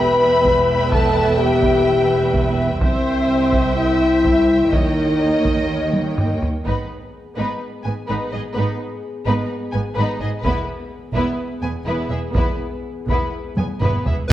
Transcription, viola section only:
Already playing: B4 E5
2.82 C5 E5
4.72 A#4 C#5
6.66 B3
7.38 B3
7.85 B3
8.09 B3
8.33 B3
8.56 B3
9.27 B3
9.74 B3
9.97 B3
10.21 B3
10.45 B3
11.15 B3
11.63 B3
11.87 B3
12.10 B3
12.36 B3
13.09 B3
13.58 B3
13.83 B3
14.08 B3

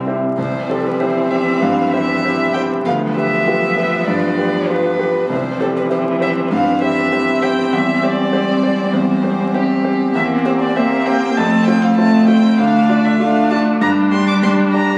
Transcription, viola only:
Already playing: C4
0.39 C4
2.86 B3
5.30 C4
10.15 C4
10.76 C4
11.38 C4
11.99 C4
12.59 D4
13.21 D4
13.82 D4

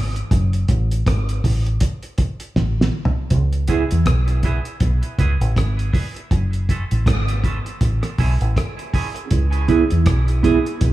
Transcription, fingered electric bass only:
Already playing: G#1
0.32 F#1
0.69 A1
1.07 G#1
1.45 A1
2.56 A1
3.31 C#2
3.92 E2
4.07 B1
4.81 B1
5.19 C#2
5.41 A1
5.57 G#1
6.32 F#1
6.92 A1
7.07 G#1
7.81 A1
8.19 B1
8.42 A1
9.32 C#2
9.92 E2
10.07 B1
10.82 B1

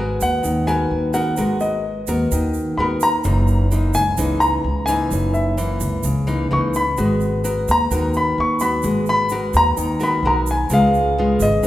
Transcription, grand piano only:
Already playing: G#5
0.22 F#5
0.67 G#5
1.14 F#5
1.61 D#5
2.78 B5
3.03 A#5
3.95 G#5
4.40 A#5
4.86 G#5
5.34 E5
6.53 C#6
6.76 B5
7.71 A#5
8.17 B5
8.40 C#6
8.61 B5
9.09 B5
9.57 A#5
10.03 B5
10.27 A#5
10.51 G#5
10.74 F5
11.42 D#5

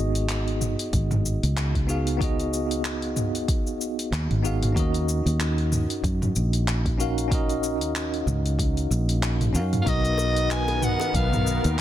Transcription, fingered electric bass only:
Already playing: G#1
0.93 G#1
1.43 C#2
3.80 B1
4.12 D#2
4.30 G#1
4.76 D#2
5.26 D#2
6.04 F#2
6.36 A#1
7.81 D#2
8.27 C#2
8.91 A#1
9.55 F#2
9.86 B1
11.14 B1
11.65 D#2

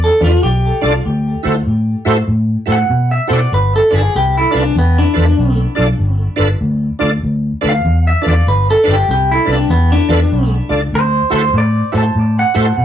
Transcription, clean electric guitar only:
0.04 A4
0.24 F4
0.43 G4
2.72 F#5
3.11 E5
3.33 D5
3.54 B4
3.76 A4
3.96 G#4
4.16 G4
4.38 E4
4.57 D4
4.78 B3
4.98 D4
7.69 F5
8.07 E5
8.28 D5
8.48 B4
8.70 A4
8.91 G4
9.11 G4
9.31 E4
9.53 D4
9.70 B3
9.92 D4
10.95 C5
11.36 C5
11.58 D5
11.98 A5
12.39 F#5

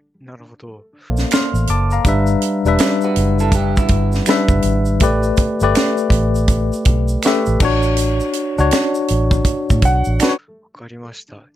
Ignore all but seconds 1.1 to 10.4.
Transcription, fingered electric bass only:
Already playing: A#1
1.54 A1
1.69 F#1
2.05 G1
2.65 E1
3.17 F#1
3.90 G1
4.49 F#1
4.64 G#1
5.01 A1
5.61 G1
6.11 A1
6.86 B1
7.47 A1
7.61 A1
8.59 C#2
9.11 A1
9.71 A2
9.83 B1
10.07 A1

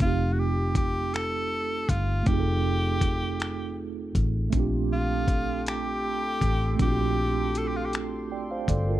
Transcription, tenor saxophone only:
0.02 F4
0.33 F#4
0.39 G4
0.77 G4
1.14 A4
1.89 F4
2.27 G4
4.93 F4
5.69 G4
6.82 G4
7.58 A4
7.68 G4
7.76 F4
7.85 G4

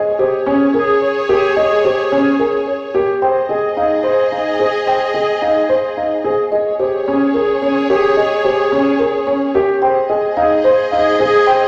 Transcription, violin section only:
Already playing: G#4 C#5
3.22 G#4 D#5
6.52 G#4 C#5
9.82 G#4 D#5

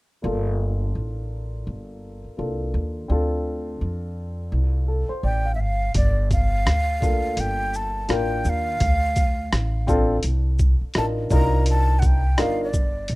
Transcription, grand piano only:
0.22 A#3 D4 F4 A4
2.37 A#3 D4 F4 A4
3.08 C4 D4 F4 A4
4.88 A4
5.09 C5
5.24 D5
5.46 F5
7.01 A#3 D4 F4 A4
8.08 A#3 D4 F4 A#4
9.87 C4 D4 F4 A4
10.95 D4 D#4 F4 A#4
11.31 D4 D#4 F4 A#4
12.37 D4 D#4 F4 A#4

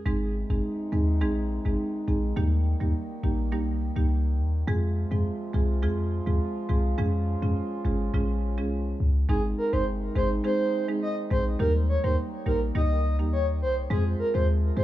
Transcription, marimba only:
0.06 G#3 C4 D#4 G#4
0.50 G#3 C4 D#4 G#4
0.92 G#3 C4 D#4 G#4
1.21 G#3 C4 D#4 G#4
1.65 G#3 C4 D#4 G#4
2.08 G#3 C4 D#4 G#4
2.36 G3 A#3 D#4 G4
2.81 G3 A#3 D#4 G4
3.23 G3 A#3 D#4 G4
3.52 G3 A#3 D#4 G4
3.96 G3 A#3 D#4 G4
4.67 G#3 C4 F4 G#4
5.11 G#3 C4 F4 G#4
5.54 G#3 C4 F4 G#4
5.82 G#3 C4 F4 G#4
6.27 G#3 C4 F4 G#4
6.69 G#3 C4 F4 G#4
6.98 G#3 C#4 F4 G#4
7.42 G#3 C#4 F4 G#4
7.85 G#3 C#4 F4 G#4
8.14 G#3 C#4 F4 G#4
8.58 G#3 C#4 F4 G#4
9.29 G#3 C4 D#4 G#4
9.73 G#3 C4 D#4 G#4
10.15 G#3 C4 D#4 G#4
10.44 G#3 C4 D#4 G#4
10.88 G#3 C4 D#4 G#4
11.31 G#3 C4 D#4 G#4
11.59 G3 A#3 D#4 G4
12.04 G3 A#3 D#4 G4
12.46 G3 A#3 D#4 G4
12.75 G3 A#3 D#4 G4
13.19 G3 A#3 D#4 G4
13.90 G#3 C4 F4 G#4
14.34 G#3 C4 F4 G#4
14.77 G#3 C4 F4 G#4

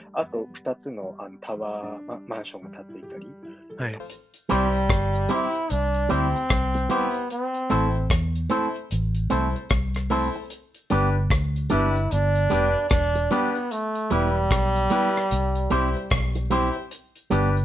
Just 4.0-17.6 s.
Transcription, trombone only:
4.50 G3
5.31 E4
5.71 D4
6.11 C4
6.91 B3
7.32 C4
11.71 E4
12.12 D4
12.91 D4
13.32 B3
13.72 A3
14.12 G3

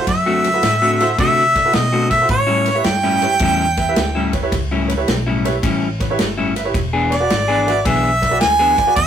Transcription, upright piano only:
0.45 A4 C5
0.54 E4 F#4 A4 B4
1.00 E4 F#4 A4 C5
1.56 A4 D5
1.65 E4 F#4 A4 B4
2.12 A4 C5
2.21 E4 F#4 A4 C5
2.67 B4 C#5
2.75 E4 G4 B4 E5
3.22 E4 G4 B4 C#5
3.77 B4 E5
3.89 E4 G4 B4 E5
4.33 B4 C#5
4.43 E4 G4 B4 C#5
4.88 B4 C#5
4.97 E4 G4 B4 C#5
5.45 E4 G4 B4 C#5
6.00 B4 C#5
6.10 E4 G4 B4 C#5
6.56 B4 E5
6.64 E4 G4 B4 C#5
7.10 B4 D5
7.20 F#4 G#4 B4 D5
7.67 F#4 G#4 B4 E5
8.22 B4 D5
8.31 F#4 G#4 B4 D5
8.78 B4 D5
8.87 F#4 G#4 B4 D5

